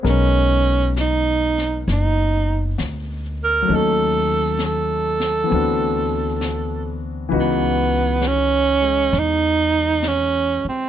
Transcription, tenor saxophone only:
X:1
M:4/4
L:1/8
Q:"Swing" 1/4=66
K:C#m
V:1 name="Tenor saxophone"
C2 D2 D2 z ^A | A2 A4- A z | B,2 C2 D2 C ^B, |]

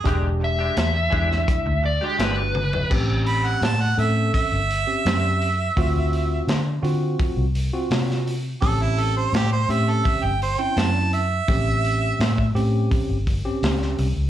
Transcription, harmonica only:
X:1
M:4/4
L:1/16
Q:1/4=84
K:D
V:1 name="Harmonica"
^G z12 z3 | z2 b f a f e2 e8- | e4 z12 | A E A ^B G B e A e g B g a2 e2- |
e6 z8 z2 |]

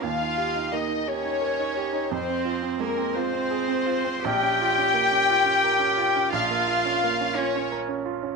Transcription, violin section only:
X:1
M:6/8
L:1/8
Q:3/8=57
K:Bbdor
V:1 name="Violin section"
f2 e d3 | c2 B c3 | g6 | f3 d z2 |]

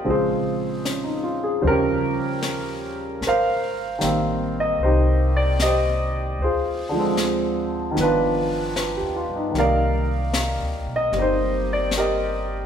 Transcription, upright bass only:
X:1
M:4/4
L:1/8
Q:"Swing" 1/4=76
K:Ablyd
V:1 name="Upright bass" clef=bass
B,,,4 E,,4 | A,,,2 =A,,,2 C,,4 | D,,4 G,,,2- (3G,,, E,, G,, | C,,2- (3C,, D,, _C,, G,,,4 |]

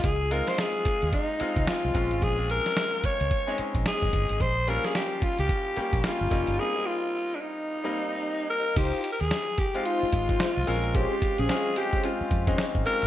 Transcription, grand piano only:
X:1
M:4/4
L:1/16
Q:"Swing 16ths" 1/4=110
K:Dblyd
V:1 name="Grand piano"
z2 [A,CEF]6- [A,CEF] z [A,CEF]2 [A,CEF]2 [A,CDF]2- | [A,CDF] [A,CDF]6- [A,CDF] z [A,CDE]6- [A,CDE] | z2 [G,B,DF]6- [G,B,DF] z [G,B,DG]2 [G,B,DF]2 [G,B,DE]2 | [G,B,CE] [G,B,CE]6- [G,B,CE] z [G,B,CE]6- [G,B,CE] |
z6 z [A,CEF]6 z [A,CDF]2- | [A,CDF]3 z [A,CDF]2 [A,CDG]2 [A,CDF]3 [A,CDE]3 [A,CDF]2 |]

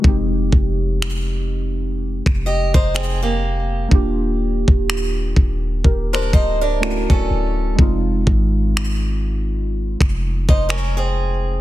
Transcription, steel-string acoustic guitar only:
X:1
M:4/4
L:1/16
Q:"Swing 16ths" 1/4=62
K:Fdor
V:1 name="Steel-string acoustic guitar"
z8 z2 [Ge] [Ec] [CA] [B,G]3 | z8 z [DB] [Ec] [DB]2 [^C=A]3 | z8 z3 [Ec] [_DB] [CA]3 |]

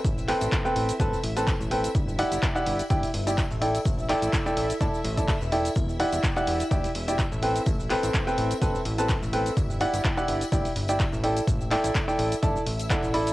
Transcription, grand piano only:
X:1
M:4/4
L:1/16
Q:"Swing 16ths" 1/4=126
K:Ador
V:1 name="Grand piano"
z2 [CABg]3 [CABg]2 z [CABa] z2 [CABa] z2 [CABg] z | z2 [EGdf]3 [EGdf]2 z [EGdg] z2 [EGdg] z2 [EAdg] z | z2 [EAdg]3 [EAdg]2 z [EAda] z2 [EAda] z2 [EAdg] z | z2 [EGdf]3 [EGdf]2 z [EGdg] z2 [EGdg] z2 [CABg] z |
z2 [CABg]3 [CABg]2 z [CABa] z2 [CABa] z2 [CABg] z | z2 [EGdf]3 [EGdf]2 z [EGdg] z2 [EGdg] z2 [EAdg] z | z2 [EAdg]3 [EAdg]2 z [EAda] z3 [EAdf]2 [EAdb] z |]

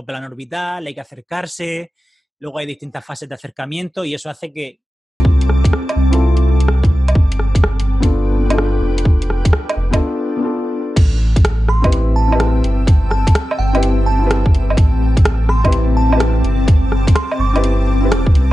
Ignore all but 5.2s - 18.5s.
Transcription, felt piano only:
X:1
M:4/4
L:1/16
Q:"Swing 16ths" 1/4=126
K:Am
V:1 name="Felt piano"
[CEFA]6- [CEFA] [CEFA]4 z4 z | z6 z [B,DFA]4 [B,DFA]4- [B,DFA]- | [B,DFA]6- [B,DFA] [B,DFA]4 [B,DFA]4- [B,DFA] | z6 z [CEGB]4 [CEGB]4- [CEGB]- |
[CEGB]6- [CEGB] [CEGB]4 [CEGB]4- [CEGB]- | [CEGB]6- [CEGB] [CEGB]4 [CEGB]4- [CEGB]- | [CEGB]6- [CEGB] [CEGB]3 z [CEGB] z4 |]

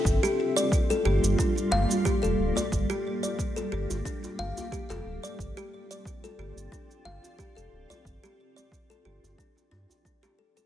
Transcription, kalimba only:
X:1
M:4/4
L:1/16
Q:"Swing 16ths" 1/4=90
K:Gm
V:1 name="Kalimba"
z G z d z A G z D z f z G A z d | z G z d z A G z D z f z G A z d | z G z d z A G z D z f z G A z d | z G z d z A G z D z D z D G A A |]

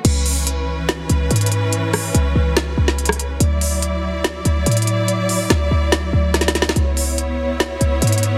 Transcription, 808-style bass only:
X:1
M:4/4
L:1/8
Q:1/4=143
K:C#phr
V:1 name="808-style bass" clef=bass
C,,4- C,, C,, G,,2- | G,,2 C,, C,,2 C,,3 | D,,4- D,, D,, A,,2- | A,,2 D,, D,,2 D,,3 |
C,,4- C,, C,, G,,2 |]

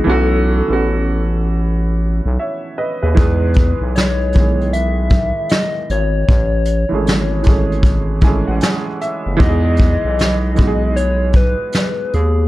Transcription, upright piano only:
X:1
M:4/4
L:1/16
Q:"Swing 16ths" 1/4=77
K:E
V:1 name="Upright piano"
z12 [ce]2 [Bd] [GB]- | [GB] z12 z3 | z8 z2 g f g2 e2 | z16 |]
V:2 name="Upright piano"
[E,A,B,CF]2 z [E,A,B,CF]4- [E,A,B,CF] z8 | [E,G,B,DG]4 z2 [D,E,G,B,G]4- [D,E,G,B,G] z4 z | z3 [E,G,A,CG]2 z [E,G,A,CG]3 z [E,G,A,CG]4 z2 | [E,G,B,DFG]4 z2 [E,G,B,DFG]4- [E,G,B,DFG] z4 z |]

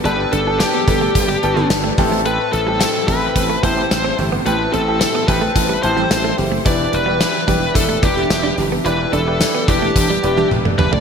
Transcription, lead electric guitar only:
X:1
M:4/4
L:1/16
Q:1/4=109
K:Em
V:1 name="Lead electric guitar"
B2 A2 G8 z4 | B2 A2 A2 B4 c4 z2 | B2 A2 A2 B4 c4 z2 | d2 B2 B4 A2 G4 z2 |
B2 A4 G6 z2 B d |]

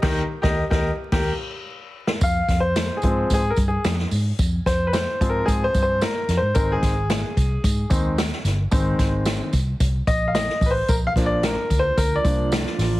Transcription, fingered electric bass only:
X:1
M:4/4
L:1/16
Q:1/4=110
K:Fdor
V:1 name="Fingered electric bass" clef=bass
E,,2 z E,,2 E,,2 z E,,2 z6 | F,,2 F,,4 A,,2 A,,2 G,,2 F,,2 A,,2 | F,,2 F,,4 A,,2 A,,2 G,,3 z F,, A,, | A,,,2 A,,,4 C,,2 A,,2 E,,4 G,,,2 |
A,,,2 A,,,4 C,,2 C,,2 B,,,4 =A,,,2 | B,,,2 B,,,4 D,,2 D,,2 C,,4 =A,,,2 |]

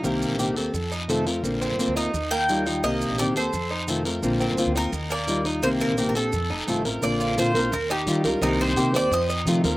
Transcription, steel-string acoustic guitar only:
X:1
M:4/4
L:1/8
Q:1/4=172
K:Bb
V:1 name="Steel-string acoustic guitar"
[C,E,B,CG]2 [C,E,B,CG] [B,CG] z2 [C,E,A,CF] [A,CF] | [D,B,CF]2 [D,B,CF] [B,CF] z2 [E,G,EF] [G,EF] | [C,E,B,CG]2 [C,E,B,CG] [B,CG] z2 [C,E,A,CF] [A,CF] | [D,B,CF]2 [D,B,CF] [B,CF] z2 [E,G,EF] [G,EF] |
[C,E,B,CG]2 [C,E,B,CG] [B,CG] z2 [C,E,A,CF] [A,CF] | [D,B,CF]2 [D,B,CF] [B,CF] z2 [E,G,EF] [G,EF] | [C,E,B,CG]2 [C,E,B,CG] [B,CG] z2 [C,E,A,CF] [A,CF] |]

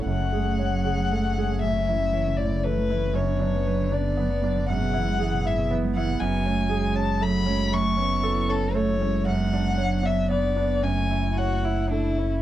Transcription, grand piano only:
X:1
M:3/4
L:1/8
Q:1/4=117
K:F#m
V:1 name="Grand piano"
F,, G c G A, G | F,, E c E A, E | F,, D B D B, D | F,, E G E B, E |
F,, C G C A, C | F,, C A C A, C | F,, D c D B, D | F,, E c E A, E |]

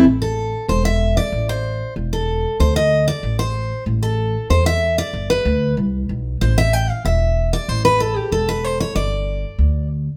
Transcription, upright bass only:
X:1
M:4/4
L:1/8
Q:1/4=189
K:Am
V:1 name="Upright bass" clef=bass
A,,,4 E,,,4 | A,,,4 E,,,4 | D,,4 A,,,4 | A,,,4 E,,4 |
G,,,2 D,,2 C,,2 B,,,2 | A,,,4 E,,,4 | A,,,4 E,,,4 | G,,,4 D,,4 |]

